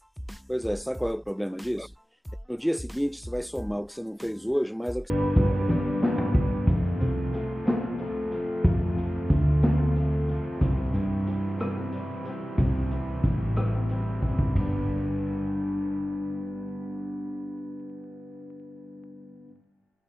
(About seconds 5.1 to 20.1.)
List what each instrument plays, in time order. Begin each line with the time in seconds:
Already playing: picked electric bass G1, twelve-string acoustic guitar G3 B3 D4 B4, overdriven electric guitar G3 D4, grand piano D4 G4 B4 D5, clean electric guitar B4, accordion B4 G5 D6
5.35 picked electric bass G2, twelve-string acoustic guitar G3 B3 D4 B4, kick, ride, tambourine
5.68 twelve-string acoustic guitar G2 D3 G3 B3 D4 B4, grand piano D4 G4 B4 D5, high tom, tambourine
5.73 overdriven electric guitar D4
6.01 twelve-string acoustic guitar G3 B3 D4 B4, snare
6.18 mid tom
6.34 twelve-string acoustic guitar G3 B3 D4 B4, kick
6.53 tambourine
6.66 overdriven electric guitar F2 C3 A3, picked electric bass F2, twelve-string acoustic guitar F3 C4 F4 A4, kick, closed hi-hat
6.82 twelve-string acoustic guitar C4 F4 A4
6.99 picked electric bass C2, twelve-string acoustic guitar F3 C4 F4 A4, overdriven electric guitar A3, closed hi-hat
7.33 twelve-string acoustic guitar F3 C4 F4 A4, overdriven electric guitar A3, closed hi-hat
7.65 twelve-string acoustic guitar F3 C4 F4 A4, overdriven electric guitar A3, snare, closed hi-hat
7.69 overdriven electric guitar F3
7.81 twelve-string acoustic guitar C4 F4 A4
7.97 twelve-string acoustic guitar F3 C4 F4 A4, closed hi-hat
8.01 overdriven electric guitar A3 F4
8.30 twelve-string acoustic guitar F3 C4 F4 A4, closed hi-hat
8.36 overdriven electric guitar F3 A3 C4
8.62 picked electric bass F2, overdriven electric guitar F2 C3, twelve-string acoustic guitar F3 C4 F4 A4, kick, closed hi-hat
8.66 overdriven electric guitar F3 A3 C4 F4
8.79 twelve-string acoustic guitar C4 F4 A4
8.95 twelve-string acoustic guitar F3 C4 F4 A4, closed hi-hat
9.01 overdriven electric guitar F3 A3
9.28 picked electric bass D2, twelve-string acoustic guitar F3 C4 F4 A4, overdriven electric guitar A3, kick, closed hi-hat
9.61 twelve-string acoustic guitar F3 C4 F4 A4, overdriven electric guitar A3, snare, closed hi-hat
9.66 overdriven electric guitar F3
9.76 twelve-string acoustic guitar C4 F4 A4
9.94 twelve-string acoustic guitar F3 C4 F4 A4, overdriven electric guitar A3, closed hi-hat
10.27 twelve-string acoustic guitar F3 C4 F4 A4, overdriven electric guitar A3, closed hi-hat
10.59 picked electric bass C2, twelve-string acoustic guitar C3 G3 C4 E4 G4, overdriven electric guitar E3, kick, closed hi-hat
10.77 twelve-string acoustic guitar C4 E4 G4
10.92 picked electric bass G2, twelve-string acoustic guitar G3 C4 E4 G4, closed hi-hat
10.97 overdriven electric guitar G3
11.25 overdriven electric guitar E3, twelve-string acoustic guitar G3 C4 E4 G4, closed hi-hat
11.58 twelve-string acoustic guitar C3 G3 C4 E4 G4, cross-stick, closed hi-hat
11.63 overdriven electric guitar G3
11.75 twelve-string acoustic guitar C4 E4 G4
11.92 overdriven electric guitar E3, twelve-string acoustic guitar G3 C4 E4 G4, closed hi-hat
12.25 twelve-string acoustic guitar G3 C4 E4 G4, closed hi-hat
12.29 overdriven electric guitar G3
12.57 picked electric bass C2, twelve-string acoustic guitar C3 G3 C4 E4 G4, overdriven electric guitar E3, kick, closed hi-hat
12.75 twelve-string acoustic guitar C4 E4 G4
12.91 twelve-string acoustic guitar G3 C4 E4 G4, closed hi-hat
13.23 picked electric bass A1, overdriven electric guitar E3, twelve-string acoustic guitar G3 C4 E4 G4, kick, closed hi-hat
13.56 twelve-string acoustic guitar C3 G3 C4 E4 G4, cross-stick, closed hi-hat
13.74 twelve-string acoustic guitar C4 E4 G4
13.89 overdriven electric guitar E3, twelve-string acoustic guitar G3 C4 E4 G4, closed hi-hat
14.22 twelve-string acoustic guitar G3 C4 E4 G4, kick
14.39 kick
14.52 picked electric bass G1, twelve-string acoustic guitar G2 D3, kick, ride
14.58 twelve-string acoustic guitar G3 B3, overdriven electric guitar D4 B4
14.63 twelve-string acoustic guitar D4 G4